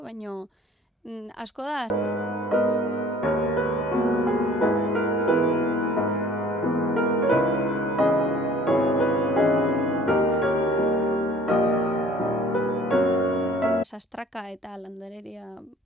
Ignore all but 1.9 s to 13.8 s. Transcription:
1.90 4.58 G#2 soft
1.90 3.18 D#4 soft
1.90 2.52 B4 medium
2.51 3.09 G#3 soft
2.51 3.09 B3 soft
2.51 3.23 A#4 soft
2.51 3.55 B4 soft
2.51 3.24 D#5 medium
3.23 4.58 D#2 medium
3.23 4.59 A#4 soft
3.23 3.59 C#5 medium
3.57 3.93 B4 medium
3.91 4.48 G#3 soft
3.91 4.49 A#3 soft
3.91 4.49 B3 soft
3.91 4.28 F#4 medium
4.27 4.59 G#4 medium
4.61 5.95 G#2 medium
4.61 5.27 E4 soft
4.61 5.27 G#4 soft
4.61 4.97 B4 medium
4.95 5.30 A#4 medium
5.28 5.83 E3 soft
5.28 5.83 G#3 soft
5.28 5.84 B3 soft
5.28 6.93 E4 soft
5.28 6.93 G#4 soft
5.28 7.02 B4 medium
5.97 7.28 G#2 medium
6.63 7.18 E3 soft
6.63 7.18 G#3 soft
6.63 7.18 B3 soft
6.96 7.25 A#4 medium
7.22 7.31 C#5 medium
7.29 10.03 C#2 medium
7.29 8.63 D#4 medium
7.29 8.63 E4 soft
7.29 8.00 B4 medium
7.98 8.53 E3 soft
7.98 8.54 C#4 soft
7.98 8.66 G#4 medium
7.98 8.63 D#5 medium
8.67 10.03 G#1 medium
8.67 9.36 E4 medium
8.67 9.35 G#4 medium
8.67 9.03 C#5 medium
9.00 9.37 B4 medium
9.36 9.93 E3 soft
9.36 9.93 C#4 soft
9.36 10.03 D#4 soft
9.36 10.03 E4 soft
9.36 10.09 G#4 medium
9.36 9.93 D#5 soft
10.07 12.88 D#2 soft
10.07 10.77 D#4 medium
10.07 10.42 G4 medium
10.07 10.41 A#4 medium
10.42 11.48 G4 soft
10.42 11.47 A#4 medium
10.42 11.44 C#5 medium
10.78 11.34 G3 soft
10.78 11.35 A#3 soft
10.78 11.35 D#4 soft
11.48 12.89 A#1 medium
11.48 12.89 G4 medium
11.48 12.88 A#4 medium
11.48 12.59 D#5 medium
12.20 12.78 A#2 soft
12.20 12.78 G3 soft
12.20 12.78 D#4 soft
12.54 12.93 B4 medium
12.91 13.84 F#2 medium
12.91 13.84 F#4 soft
12.91 13.62 A#4 soft
12.91 13.63 C#5 medium
13.62 13.84 F#3 soft
13.62 13.84 A#3 soft
13.62 13.84 C#4 soft
13.62 13.84 A#4 soft
13.62 13.84 C#5 soft
13.62 13.84 E5 medium

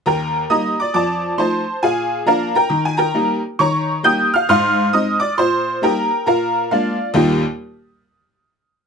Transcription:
0.06 0.43 D#2 medium
0.06 0.47 A#4 medium
0.06 0.47 G5 soft
0.06 0.43 A#5 medium
0.50 0.74 G3 soft
0.50 0.74 A#3 soft
0.50 0.75 D#4 soft
0.50 0.78 D#5 medium
0.50 0.78 A#5 medium
0.50 0.75 D#6 medium
0.80 0.94 D5 medium
0.80 0.92 D6 medium
0.94 1.31 F2 medium
0.94 1.36 D5 medium
0.94 1.36 A5 medium
0.94 1.32 D6 medium
1.38 1.62 F3 soft
1.38 1.63 A3 soft
1.38 1.63 D#4 soft
1.38 1.80 C5 soft
1.38 1.80 A5 soft
1.38 1.76 C6 medium
1.82 2.20 A#2 medium
1.82 2.24 G#4 medium
1.82 2.24 F5 medium
1.82 2.20 G#5 medium
2.26 2.50 F3 soft
2.26 2.51 A#3 soft
2.26 2.52 D4 soft
2.26 2.55 A#4 medium
2.26 2.55 F5 medium
2.26 2.52 A#5 medium
2.55 2.84 A#4 medium
2.55 2.84 G5 medium
2.55 2.81 A#5 medium
2.70 3.08 D#3 medium
2.85 2.97 G#5 medium
2.97 3.39 A#4 medium
2.97 3.39 G5 medium
2.97 3.35 A#5 medium
3.14 3.39 G3 soft
3.14 3.39 A#3 soft
3.14 3.40 D#4 medium
3.59 3.97 D#3 medium
3.59 4.01 C#5 medium
3.59 4.02 A#5 medium
3.59 3.97 C#6 medium
4.03 4.28 G3 soft
4.03 4.29 A#3 soft
4.03 4.29 D#4 soft
4.03 4.32 G5 medium
4.03 4.32 D#6 medium
4.03 4.29 G6 medium
4.34 4.49 F5 medium
4.34 4.46 F6 medium
4.49 4.87 G#2 medium
4.49 4.91 F5 medium
4.49 4.91 C6 medium
4.49 4.87 F6 loud
4.93 5.17 G#3 soft
4.93 5.18 C4 soft
4.93 5.18 D#4 medium
4.93 5.18 D#5 medium
4.93 5.16 D#6 medium
5.20 5.37 D5 medium
5.20 5.35 D6 medium
5.38 5.75 A#2 medium
5.38 5.80 C5 medium
5.38 5.75 C6 medium
5.82 6.06 G3 soft
5.82 6.07 A#3 soft
5.82 6.07 D#4 soft
5.82 6.24 A#4 medium
5.82 6.24 G5 medium
5.82 6.20 A#5 medium
6.26 6.64 A#2 medium
6.26 6.68 A#4 medium
6.26 6.68 F5 medium
6.26 6.64 A#5 medium
6.71 6.95 G#3 soft
6.71 6.96 A#3 soft
6.71 6.96 D4 soft
6.71 7.13 F4 soft
6.71 7.13 D5 soft
6.71 7.09 F5 medium
7.14 7.42 D#2 medium
7.14 7.42 A#2 medium
7.14 7.43 G3 medium
7.14 7.43 A#3 medium
7.14 7.43 D#4 medium
7.14 7.43 G4 medium
7.14 7.43 G5 medium

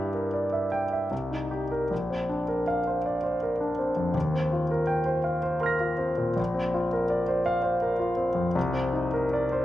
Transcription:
0.00 1.08 G2 soft
0.00 1.14 E4 soft
0.00 0.27 G4 soft
0.14 0.45 A#4 soft
0.34 0.65 D5 soft
0.53 0.84 E5 soft
0.72 1.03 G5 soft
0.93 1.12 E5 soft
1.11 1.89 C2 soft
1.31 1.63 D#4 soft
1.51 1.83 G4 soft
1.71 1.91 A#4 soft
1.91 4.11 A#1 soft
2.10 2.42 C4 soft
2.29 2.60 D4 soft
2.48 2.79 A#4 soft
2.68 2.98 F5 soft
2.87 3.16 C5 soft
3.06 3.34 D5 soft
3.23 3.52 C5 soft
3.43 3.71 A#4 soft
3.61 3.89 D4 soft
3.79 4.08 C4 soft
3.97 4.15 F2 soft
4.14 6.34 D#2 soft
4.34 4.63 C4 soft
4.52 4.81 F4 soft
4.71 5.00 A#4 soft
4.87 5.17 G5 soft
5.06 5.36 C5 soft
5.24 5.55 F5 soft
5.43 5.74 C5 soft
5.60 5.92 A#4 soft
5.60 6.33 C6 soft
5.60 6.35 F6 soft
5.66 6.36 A#6 soft
5.80 6.11 F4 soft
5.98 6.30 C4 soft
6.17 6.37 A#2 soft
6.36 8.51 A#1 soft
6.54 6.85 C4 soft
6.74 7.03 F4 soft
6.93 7.21 A#4 soft
7.10 7.39 D5 soft
7.28 7.57 C5 soft
7.46 7.75 F5 medium
7.63 7.92 C5 soft
7.82 8.11 A#4 soft
7.99 8.29 F4 soft
8.17 8.47 C4 soft
8.35 8.55 F2 soft
8.55 9.64 C2 soft
8.73 9.05 C4 soft
8.93 9.25 D#4 soft
9.13 9.45 A#4 soft
9.33 9.64 D5 soft
9.52 9.64 C5 soft

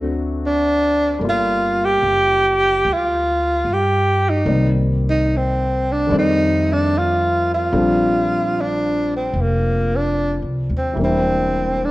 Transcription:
0.00 1.16 D2 medium
0.00 1.20 F#3 medium
0.00 0.20 A3 medium
0.00 1.18 A3 medium
0.00 1.21 C4 medium
0.00 1.21 D4 medium
0.00 1.21 F#4 medium
0.46 1.20 D4 medium
1.19 1.98 G1 medium
1.19 4.45 G3 soft
1.19 4.46 A3 soft
1.19 4.44 A#3 soft
1.19 4.46 D5 soft
1.24 4.49 F4 medium
1.29 1.86 F4 medium
1.85 2.94 G4 loud
2.03 2.80 F#1 medium
2.85 3.62 D2 medium
2.93 3.75 F4 medium
3.65 4.42 G2 medium
3.73 4.31 G4 medium
4.30 4.70 D#4 medium
4.45 6.05 C2 medium
4.45 6.05 D#3 soft
4.45 6.08 G3 soft
4.45 6.09 A#3 soft
4.45 6.10 C4 soft
4.45 6.10 D5 soft
5.10 5.38 D#4 medium
5.37 5.94 C4 medium
5.92 6.14 D4 medium
6.07 7.68 F2 medium
6.07 7.70 D#3 medium
6.07 7.71 G3 medium
6.07 7.72 A3 medium
6.12 7.73 C4 medium
6.12 7.73 D5 medium
6.19 6.74 D#4 medium
6.73 7.00 D4 medium
6.98 7.50 F4 medium
7.54 8.62 F4 medium
7.73 9.30 A#1 medium
7.73 10.97 F3 medium
7.73 10.94 G3 soft
7.73 10.97 C4 soft
7.73 10.97 D4 medium
7.73 10.97 A4 soft
8.61 9.12 D4 medium
9.17 9.43 C4 medium
9.34 10.38 F1 medium
9.41 9.98 A#3 medium
9.96 10.38 D4 medium
10.42 10.67 C2 medium
10.70 10.94 D#2 medium
10.78 10.98 C4 medium
10.94 11.91 E1 medium
10.94 11.91 E3 soft
10.94 11.91 G3 soft
10.99 11.91 A#3 soft
10.99 11.91 D4 soft
11.04 11.87 C4 medium
11.04 11.91 E4 soft
11.85 11.91 D4 medium

